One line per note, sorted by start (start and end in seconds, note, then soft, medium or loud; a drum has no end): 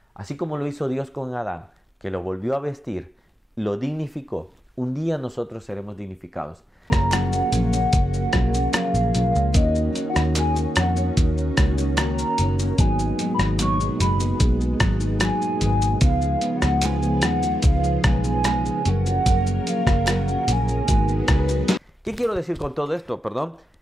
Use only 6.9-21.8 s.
6.90 7.41 F#1 loud
6.90 9.52 C#3 medium
6.90 9.50 F3 medium
6.90 9.52 A#3 medium
6.90 7.11 A#3 soft
6.90 9.49 C#4 medium
6.90 7.11 C#4 medium
6.90 7.12 F4 medium
6.90 9.51 G#4 medium
6.90 9.52 A#4 medium
6.90 7.14 A#5 loud
6.90 kick medium
6.90 cross-stick medium
6.90 shaker soft
7.11 7.32 F#3 medium
7.11 7.32 A#3 medium
7.11 7.31 C#4 medium
7.11 7.30 F4 medium
7.11 8.78 F#5 loud
7.11 cross-stick medium
7.11 clap medium
7.11 closed hi-hat medium
7.11 shaker medium
7.31 7.51 A#3 soft
7.31 7.52 C#4 soft
7.31 7.52 F4 medium
7.31 shaker soft
7.51 7.85 A#1 medium
7.51 7.72 F#3 medium
7.51 7.73 A#3 medium
7.51 7.71 C#4 medium
7.51 7.74 F4 medium
7.51 closed hi-hat medium
7.51 shaker medium
7.73 8.32 A#3 soft
7.73 8.33 C#4 medium
7.73 shaker medium
7.93 8.26 F#1 medium
7.93 kick loud
7.93 closed hi-hat medium
7.93 shaker medium
8.14 shaker soft
8.32 8.66 B1 medium
8.32 8.53 F#3 medium
8.32 8.53 A#3 medium
8.32 8.53 C#4 medium
8.32 8.51 F4 medium
8.32 kick medium
8.32 cross-stick medium
8.32 closed hi-hat soft
8.32 shaker medium
8.52 8.71 A#3 soft
8.52 8.73 C#4 medium
8.52 8.73 F4 medium
8.52 shaker medium
8.72 9.11 F#3 medium
8.72 9.13 A#3 medium
8.72 9.14 C#4 medium
8.72 9.14 F4 medium
8.72 9.57 F5 loud
8.72 cross-stick medium
8.72 clap medium
8.72 closed hi-hat medium
8.72 shaker medium
8.94 9.10 A#1 medium
8.94 shaker medium
9.13 9.31 B1 medium
9.13 9.34 F#3 medium
9.13 9.34 A#3 medium
9.13 9.32 C#4 medium
9.13 9.31 F4 medium
9.13 closed hi-hat medium
9.13 shaker medium
9.32 9.51 C#2 medium
9.32 9.52 A#3 soft
9.32 9.53 C#4 soft
9.32 9.54 F4 medium
9.32 shaker medium
9.52 9.87 D#2 loud
9.52 9.91 D#3 medium
9.52 9.92 A#3 medium
9.52 12.74 C#4 medium
9.52 9.93 C#4 medium
9.52 12.76 C#4 medium
9.52 12.74 D#4 medium
9.52 9.94 F#4 medium
9.52 12.75 F#4 medium
9.52 10.09 D#5 loud
9.52 kick loud
9.52 closed hi-hat medium
9.52 shaker medium
9.57 12.76 D#3 medium
9.57 12.76 A#4 medium
9.75 shaker medium
9.93 10.14 D#3 medium
9.93 10.15 A#3 medium
9.93 10.14 C#4 medium
9.93 10.12 F#4 medium
9.93 closed hi-hat soft
9.93 shaker soft
10.10 10.35 F#4 medium
10.10 10.22 F#5 medium
10.15 10.65 D#2 loud
10.15 10.34 A#3 soft
10.15 10.35 C#4 soft
10.15 cross-stick medium
10.15 shaker soft
10.34 10.55 D#3 medium
10.34 10.56 A#3 medium
10.34 10.54 C#4 medium
10.34 10.53 F#4 medium
10.34 10.75 G#5 loud
10.34 clap medium
10.34 closed hi-hat medium
10.34 shaker medium
10.54 10.75 A#3 soft
10.54 10.76 C#4 soft
10.54 10.75 F#4 medium
10.54 shaker soft
10.75 11.09 F2 medium
10.75 10.96 D#3 medium
10.75 10.97 A#3 medium
10.75 10.96 C#4 medium
10.75 10.94 F#4 medium
10.75 11.15 F#5 medium
10.75 cross-stick loud
10.75 closed hi-hat medium
10.75 shaker medium
10.95 11.57 A#3 soft
10.95 11.58 C#4 medium
10.95 11.57 F#4 medium
10.95 shaker medium
11.17 11.49 D#2 medium
11.17 kick loud
11.17 closed hi-hat medium
11.17 shaker medium
11.38 shaker soft
11.57 12.22 C#2 medium
11.57 11.77 D#3 medium
11.57 11.78 A#3 medium
11.57 11.78 C#4 medium
11.57 11.76 F#4 medium
11.57 kick medium
11.57 cross-stick medium
11.57 closed hi-hat soft
11.57 shaker medium
11.77 11.98 A#3 soft
11.77 11.98 C#4 medium
11.77 11.97 F#4 medium
11.77 shaker medium
11.97 12.37 D#3 medium
11.97 12.37 A#3 medium
11.97 12.39 C#4 medium
11.97 12.39 F#4 medium
11.97 12.81 A#5 loud
11.97 cross-stick medium
11.97 clap medium
11.97 closed hi-hat medium
11.97 shaker medium
12.19 shaker medium
12.38 12.71 F#1 medium
12.38 12.58 D#3 medium
12.38 12.59 A#3 medium
12.38 12.59 C#4 medium
12.38 12.58 F#4 medium
12.38 closed hi-hat medium
12.38 shaker medium
12.59 12.80 A#3 soft
12.59 12.80 C#4 soft
12.59 12.79 F#4 medium
12.59 shaker medium
12.75 13.11 G#1 loud
12.75 13.17 G#2 medium
12.75 15.99 B2 medium
12.75 15.99 G#3 medium
12.75 15.97 B3 medium
12.75 15.98 D#4 medium
12.75 kick loud
12.75 closed hi-hat medium
12.75 shaker medium
12.79 13.19 F#3 medium
12.79 15.99 A#3 medium
12.79 13.20 B3 medium
12.79 13.20 D#4 medium
12.79 15.99 F#4 medium
12.79 13.33 G#5 loud
12.99 shaker medium
13.19 13.39 G#2 medium
13.19 13.40 F#3 medium
13.19 13.40 B3 medium
13.19 13.38 D#4 medium
13.19 closed hi-hat soft
13.19 shaker medium
13.35 13.46 B5 loud
13.39 13.88 G#1 loud
13.39 13.59 F#3 soft
13.39 13.60 B3 soft
13.39 13.59 D#4 medium
13.39 cross-stick medium
13.39 shaker soft
13.59 13.80 G#2 medium
13.59 13.80 F#3 medium
13.59 13.80 B3 medium
13.59 13.79 D#4 medium
13.59 13.98 C#6 loud
13.59 clap medium
13.59 closed hi-hat medium
13.59 shaker medium
13.80 13.99 F#3 soft
13.80 13.99 B3 soft
13.80 14.00 D#4 medium
13.80 shaker medium
13.99 14.33 F#1 loud
13.99 14.20 G#2 medium
13.99 14.20 F#3 medium
13.99 14.20 B3 medium
13.99 14.18 D#4 medium
13.99 14.38 B5 medium
13.99 closed hi-hat medium
13.99 shaker medium
14.19 14.80 F#3 soft
14.19 14.81 B3 medium
14.19 14.80 D#4 medium
14.19 shaker medium
14.40 14.73 B1 loud
14.40 kick loud
14.40 closed hi-hat medium
14.40 shaker medium
14.61 shaker soft
14.80 15.29 G#1 loud
14.80 15.01 G#2 medium
14.80 15.01 F#3 medium
14.80 15.00 B3 medium
14.80 14.99 D#4 medium
14.80 kick medium
14.80 cross-stick medium
14.80 closed hi-hat medium
14.80 shaker medium
15.00 15.20 F#3 soft
15.00 15.21 B3 soft
15.00 15.21 D#4 medium
15.00 shaker medium
15.20 15.59 G#2 medium
15.20 15.60 F#3 medium
15.20 15.61 B3 medium
15.20 15.62 D#4 loud
15.20 15.99 G#5 loud
15.20 cross-stick medium
15.20 clap medium
15.20 closed hi-hat medium
15.20 shaker medium
15.42 shaker medium
15.60 15.94 G#1 medium
15.60 16.01 G#2 medium
15.60 16.02 F#3 medium
15.60 16.01 B3 medium
15.60 16.03 D#4 medium
15.60 closed hi-hat medium
15.60 shaker medium
15.82 shaker medium
15.99 16.34 C#2 loud
15.99 18.82 C#3 medium
15.99 16.40 C#3 medium
15.99 18.82 F3 medium
15.99 18.81 F3 medium
15.99 16.41 G#3 medium
15.99 18.80 B3 medium
15.99 18.82 B3 medium
15.99 16.42 B3 medium
15.99 18.81 D#4 medium
15.99 kick loud
15.99 closed hi-hat medium
15.99 shaker medium
16.03 16.43 F4 medium
16.03 18.82 G#4 medium
16.03 16.58 F5 loud
16.22 shaker medium
16.41 16.62 C#3 medium
16.41 16.63 G#3 medium
16.41 16.62 B3 medium
16.41 16.60 F4 medium
16.41 closed hi-hat soft
16.41 shaker medium
16.57 16.86 F#5 loud
16.61 17.24 C#2 loud
16.61 16.83 G#3 soft
16.61 16.83 B3 soft
16.61 16.82 F4 medium
16.61 cross-stick medium
16.61 shaker soft
16.82 17.03 C#3 medium
16.82 17.04 G#3 medium
16.82 17.03 B3 medium
16.82 17.01 F4 loud
16.82 17.26 G#5 loud
16.82 clap medium
16.82 closed hi-hat medium
16.82 shaker medium
17.02 17.23 G#3 soft
17.02 17.24 B3 medium
17.02 17.23 F4 medium
17.02 shaker medium
17.22 17.56 D#2 medium
17.22 17.43 C#3 medium
17.22 17.44 G#3 medium
17.22 17.44 B3 medium
17.22 17.65 F#5 loud
17.22 cross-stick medium
17.22 closed hi-hat medium
17.22 shaker medium
17.26 17.42 F4 medium
17.43 18.05 G#3 medium
17.43 18.05 B3 medium
17.43 18.04 F4 medium
17.43 shaker medium
17.62 17.96 C#2 loud
17.62 18.03 F5 medium
17.62 kick loud
17.62 closed hi-hat medium
17.62 shaker medium
17.84 shaker soft
18.04 18.69 B1 loud
18.04 18.25 C#3 medium
18.04 18.26 G#3 medium
18.04 18.25 B3 medium
18.04 18.90 G#5 loud
18.04 kick medium
18.04 cross-stick medium
18.04 closed hi-hat medium
18.04 shaker medium
18.08 18.23 F4 medium
18.24 18.44 G#3 medium
18.24 18.45 B3 medium
18.24 18.45 F4 medium
18.24 shaker medium
18.44 18.85 C#3 medium
18.44 18.84 G#3 medium
18.44 18.86 B3 medium
18.44 18.86 F4 medium
18.44 cross-stick medium
18.44 clap medium
18.44 closed hi-hat medium
18.44 shaker medium
18.66 shaker medium
18.83 19.18 F#1 loud
18.83 20.86 C#3 medium
18.83 20.84 F3 medium
18.83 19.05 F#3 medium
18.83 20.83 A#3 medium
18.83 20.86 A#3 medium
18.83 20.83 C#4 medium
18.83 19.06 C#4 medium
18.83 19.06 F4 medium
18.83 20.86 A#4 medium
18.83 closed hi-hat medium
18.83 shaker medium
18.88 20.85 G#4 medium
18.88 19.05 A#4 medium
18.88 19.70 F#5 loud
19.06 19.26 C#4 soft
19.06 19.27 F4 soft
19.06 19.26 A#4 medium
19.06 shaker medium
19.26 19.59 F#1 loud
19.26 19.65 F#3 medium
19.26 19.66 C#4 medium
19.26 19.67 A#4 loud
19.26 kick loud
19.26 closed hi-hat medium
19.26 shaker medium
19.47 shaker medium
19.67 19.87 F#3 medium
19.67 19.87 C#4 medium
19.67 19.87 F4 medium
19.67 19.86 A#4 medium
19.67 20.11 F5 medium
19.67 closed hi-hat soft
19.67 shaker soft
19.87 20.35 F#1 loud
19.87 20.07 C#4 soft
19.87 20.08 F4 medium
19.87 20.07 A#4 medium
19.87 kick medium
19.87 cross-stick medium
19.87 shaker soft
20.07 20.27 F#3 medium
20.07 20.28 C#4 medium
20.07 20.28 F4 medium
20.07 20.26 A#4 medium
20.07 20.53 F#5 medium
20.07 cross-stick medium
20.07 clap medium
20.07 closed hi-hat medium
20.07 shaker medium
20.27 20.47 C#4 soft
20.27 20.48 F4 medium
20.27 20.48 A#4 medium
20.27 shaker soft
20.47 20.80 A#1 loud
20.47 20.68 F#3 medium
20.47 20.68 C#4 medium
20.47 20.68 F4 medium
20.47 20.66 A#4 medium
20.47 closed hi-hat medium
20.47 shaker medium
20.52 21.71 G#5 loud
20.67 20.87 C#4 soft
20.67 20.88 F4 medium
20.67 20.88 A#4 medium
20.67 shaker medium
20.85 21.21 G#1 loud
20.85 21.26 G#3 medium
20.85 21.77 B3 medium
20.85 21.77 D#4 medium
20.85 21.27 D#4 medium
20.85 21.77 F#4 medium
20.85 21.28 F#4 medium
20.85 kick loud
20.85 closed hi-hat medium
20.85 shaker medium
20.89 21.77 F#3 medium
20.89 21.77 G#4 medium
20.89 21.77 A#4 medium
20.89 21.28 B4 medium
21.08 shaker soft
21.27 21.61 C#2 medium
21.27 21.48 G#3 medium
21.27 21.48 D#4 medium
21.27 21.47 F#4 medium
21.27 21.45 B4 medium
21.27 kick medium
21.27 cross-stick medium
21.27 closed hi-hat medium
21.27 shaker soft
21.47 21.67 D#4 medium
21.47 21.68 F#4 medium
21.47 21.68 B4 medium
21.47 shaker medium
21.68 21.77 G#3 medium
21.68 21.77 D#4 loud
21.68 21.77 F#4 loud
21.68 21.77 B4 medium
21.68 snare medium
21.68 clap medium
21.68 closed hi-hat medium
21.68 shaker medium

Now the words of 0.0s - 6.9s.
Así como lo hizo Dios con Adán, que lo volvió a vestir, lo dignificó, un día nosotros seremos dignificados.